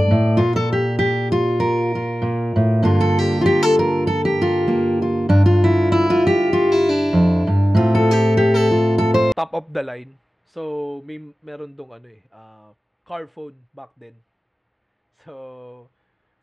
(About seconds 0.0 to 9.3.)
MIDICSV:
0, 0, Header, 1, 2, 480
1, 0, Start_track
1, 0, Tempo, 614125
1, 295, Time_signature, 4, 2, 24, 8
1, 7286, End_track
2, 0, Start_track
2, 0, Title_t, "Steel-string acoustic guitar"
2, 0, Program_c, 0, 25
2, 0, Note_on_c, 0, 43, 57
2, 0, Note_on_c, 0, 57, 48
2, 0, Note_on_c, 0, 74, 95
2, 84, Note_off_c, 0, 43, 0
2, 84, Note_on_c, 0, 45, 64
2, 276, Note_off_c, 0, 57, 0
2, 289, Note_on_c, 0, 65, 83
2, 292, Note_off_c, 0, 74, 0
2, 297, Note_off_c, 0, 45, 0
2, 299, Note_on_c, 0, 46, 79
2, 425, Note_off_c, 0, 65, 0
2, 437, Note_on_c, 0, 69, 93
2, 564, Note_off_c, 0, 69, 0
2, 567, Note_on_c, 0, 67, 75
2, 762, Note_off_c, 0, 67, 0
2, 771, Note_on_c, 0, 67, 86
2, 1027, Note_off_c, 0, 67, 0
2, 1031, Note_on_c, 0, 65, 83
2, 1249, Note_on_c, 0, 70, 80
2, 1515, Note_off_c, 0, 65, 0
2, 1526, Note_on_c, 0, 65, 47
2, 1724, Note_off_c, 0, 46, 0
2, 1733, Note_on_c, 0, 46, 61
2, 1996, Note_off_c, 0, 46, 0
2, 1999, Note_on_c, 0, 45, 62
2, 2208, Note_on_c, 0, 43, 74
2, 2211, Note_off_c, 0, 70, 0
2, 2211, Note_on_c, 0, 50, 52
2, 2214, Note_off_c, 0, 45, 0
2, 2215, Note_on_c, 0, 58, 47
2, 2223, Note_off_c, 0, 65, 0
2, 2226, Note_on_c, 0, 65, 80
2, 2349, Note_on_c, 0, 69, 97
2, 2490, Note_off_c, 0, 69, 0
2, 2490, Note_on_c, 0, 67, 83
2, 2658, Note_off_c, 0, 65, 0
2, 2667, Note_on_c, 0, 65, 66
2, 2693, Note_off_c, 0, 67, 0
2, 2702, Note_on_c, 0, 67, 103
2, 2834, Note_off_c, 0, 67, 0
2, 2834, Note_on_c, 0, 69, 99
2, 2959, Note_off_c, 0, 69, 0
2, 2962, Note_on_c, 0, 70, 88
2, 3174, Note_off_c, 0, 65, 0
2, 3175, Note_off_c, 0, 70, 0
2, 3182, Note_on_c, 0, 69, 88
2, 3310, Note_off_c, 0, 69, 0
2, 3322, Note_on_c, 0, 67, 77
2, 3451, Note_on_c, 0, 65, 85
2, 3646, Note_off_c, 0, 58, 0
2, 3655, Note_on_c, 0, 58, 44
2, 3915, Note_off_c, 0, 65, 0
2, 3924, Note_on_c, 0, 65, 49
2, 3927, Note_off_c, 0, 67, 0
2, 4105, Note_off_c, 0, 43, 0
2, 4109, Note_off_c, 0, 58, 0
2, 4134, Note_on_c, 0, 43, 76
2, 4135, Note_off_c, 0, 65, 0
2, 4138, Note_on_c, 0, 62, 81
2, 4262, Note_off_c, 0, 62, 0
2, 4265, Note_on_c, 0, 65, 86
2, 4407, Note_on_c, 0, 64, 87
2, 4618, Note_off_c, 0, 64, 0
2, 4626, Note_on_c, 0, 64, 100
2, 4747, Note_off_c, 0, 65, 0
2, 4768, Note_on_c, 0, 65, 97
2, 4886, Note_off_c, 0, 64, 0
2, 4898, Note_on_c, 0, 67, 103
2, 5094, Note_off_c, 0, 65, 0
2, 5103, Note_on_c, 0, 65, 83
2, 5250, Note_off_c, 0, 67, 0
2, 5250, Note_on_c, 0, 64, 89
2, 5384, Note_off_c, 0, 65, 0
2, 5384, Note_on_c, 0, 62, 82
2, 5569, Note_off_c, 0, 43, 0
2, 5572, Note_on_c, 0, 41, 60
2, 5837, Note_off_c, 0, 41, 0
2, 5840, Note_on_c, 0, 43, 66
2, 5853, Note_off_c, 0, 64, 0
2, 6054, Note_on_c, 0, 45, 81
2, 6055, Note_off_c, 0, 50, 0
2, 6056, Note_off_c, 0, 43, 0
2, 6067, Note_off_c, 0, 62, 0
2, 6068, Note_on_c, 0, 60, 54
2, 6070, Note_on_c, 0, 65, 91
2, 6211, Note_on_c, 0, 69, 90
2, 6338, Note_off_c, 0, 65, 0
2, 6338, Note_on_c, 0, 67, 95
2, 6534, Note_off_c, 0, 67, 0
2, 6544, Note_on_c, 0, 67, 94
2, 6666, Note_off_c, 0, 69, 0
2, 6675, Note_on_c, 0, 69, 101
2, 6806, Note_off_c, 0, 67, 0
2, 6809, Note_on_c, 0, 65, 53
2, 7012, Note_off_c, 0, 69, 0
2, 7021, Note_on_c, 0, 69, 95
2, 7143, Note_off_c, 0, 69, 0
2, 7146, Note_on_c, 0, 72, 99
2, 7283, Note_off_c, 0, 72, 0
2, 7286, Note_off_c, 0, 45, 0
2, 7286, Note_off_c, 0, 60, 0
2, 7286, Note_off_c, 0, 65, 0
2, 7286, End_track
0, 0, End_of_file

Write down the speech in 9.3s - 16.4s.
top of the line. So may meron dong ano eh, uh, car phone back then. So